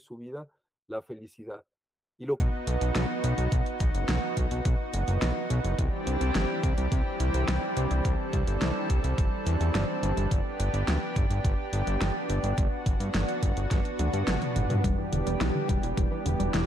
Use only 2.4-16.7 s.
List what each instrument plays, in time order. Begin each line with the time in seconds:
Already playing: analog synth pad B3 D#4 F#4
2.67 analog synth bass B1, closed hi-hat
2.81 analog synth bass B1, closed hi-hat
2.95 analog synth bass B1, snare, closed hi-hat
3.24 analog synth bass B1, closed hi-hat
3.38 analog synth bass B1, closed hi-hat
3.52 analog synth bass B1, kick, closed hi-hat
3.66 closed hi-hat
3.80 analog synth bass B1, kick, closed hi-hat
3.95 analog synth bass F#1, closed hi-hat
4.09 analog synth bass B1, snare, closed hi-hat
4.37 analog synth bass B1, kick, closed hi-hat
4.51 analog synth bass B1, closed hi-hat
4.65 analog synth bass B1, kick, closed hi-hat
4.94 analog synth bass F#1, closed hi-hat
5.08 analog synth bass F#1, closed hi-hat
5.22 analog synth bass B1, snare, closed hi-hat
5.50 analog synth bass B1, closed hi-hat
5.64 analog synth bass F#1, closed hi-hat
5.79 analog synth bass C2, analog synth pad E3 G3 C4 D4 G4, kick, closed hi-hat
6.07 analog synth bass C2, closed hi-hat
6.21 analog synth bass C2, closed hi-hat
6.35 analog synth bass G1, snare, closed hi-hat
6.63 analog synth bass C2, kick, closed hi-hat
6.78 analog synth bass C2, closed hi-hat
6.92 analog synth bass C2, kick, closed hi-hat
7.20 analog synth bass C2, closed hi-hat
7.34 analog synth bass C2, closed hi-hat
7.48 analog synth bass C2, snare, closed hi-hat
7.77 analog synth bass C2, closed hi-hat
7.91 analog synth bass C2, closed hi-hat
8.05 analog synth bass C2, analog synth pad A4, kick, closed hi-hat
8.33 analog synth bass C2, kick, closed hi-hat
8.47 analog synth bass G1, closed hi-hat
8.62 analog synth bass C2, snare, closed hi-hat
8.90 analog synth bass C2, kick, closed hi-hat
9.04 analog synth bass C2, closed hi-hat
9.18 analog synth bass G1, kick, closed hi-hat
9.46 analog synth bass E2, closed hi-hat
9.60 analog synth bass E2, closed hi-hat
9.75 analog synth bass G1, snare, closed hi-hat
10.03 analog synth bass G1, closed hi-hat
10.17 analog synth bass G1, closed hi-hat
10.31 analog synth bass G1, analog synth pad B3 G4, kick, closed hi-hat
10.59 analog synth bass G1, closed hi-hat
10.74 analog synth bass G1, closed hi-hat
10.88 analog synth bass D2, snare, closed hi-hat
11.16 analog synth bass G1, kick, closed hi-hat
11.30 analog synth bass G1, closed hi-hat
11.45 analog synth bass G1, kick, closed hi-hat
11.73 analog synth bass G1, closed hi-hat
11.87 analog synth bass G1, closed hi-hat
12.01 analog synth bass G1, snare, closed hi-hat
12.29 analog synth bass G1, closed hi-hat
12.43 analog synth bass G1, closed hi-hat
12.58 analog synth bass G1, analog synth pad F#4, kick, closed hi-hat
12.86 analog synth bass G1, kick, closed hi-hat
13.00 analog synth bass G2, closed hi-hat
13.14 analog synth bass G1, snare, closed hi-hat
13.29 closed hi-hat
13.43 analog synth bass G1, kick, closed hi-hat
13.57 analog synth bass G1, closed hi-hat
13.71 analog synth bass G1, kick, snare, closed hi-hat
13.85 closed hi-hat
13.99 analog synth bass D2, closed hi-hat, high tom
14.13 analog synth bass G2, closed hi-hat
14.28 analog synth bass G1, snare, closed hi-hat, mid tom
14.42 closed hi-hat, mid tom
14.56 analog synth bass G1, closed hi-hat, mid tom
14.70 analog synth bass G2, closed hi-hat, mid tom
14.84 analog synth bass E1, analog synth pad E3 G3 G4, synth arpeggio sound G3, kick, closed hi-hat
14.98 synth arpeggio sound E3
15.12 analog synth bass E1, synth arpeggio sound D3, closed hi-hat
15.27 analog synth bass E1, synth arpeggio sound G3, closed hi-hat
15.41 analog synth bass B1, synth arpeggio sound E3, snare, closed hi-hat
15.55 synth arpeggio sound D3
15.69 analog synth bass E1, synth arpeggio sound G3, kick, closed hi-hat
15.83 analog synth bass E1, synth arpeggio sound E3, closed hi-hat
15.97 analog synth bass E1, synth arpeggio sound G3, kick, closed hi-hat
16.11 synth arpeggio sound E3
16.26 analog synth bass E1, synth arpeggio sound D3, closed hi-hat
16.40 analog synth bass E1, synth arpeggio sound G3, closed hi-hat
16.54 analog synth bass E1, synth arpeggio sound E3, snare, closed hi-hat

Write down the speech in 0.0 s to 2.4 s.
su vida la felicidad. Y lo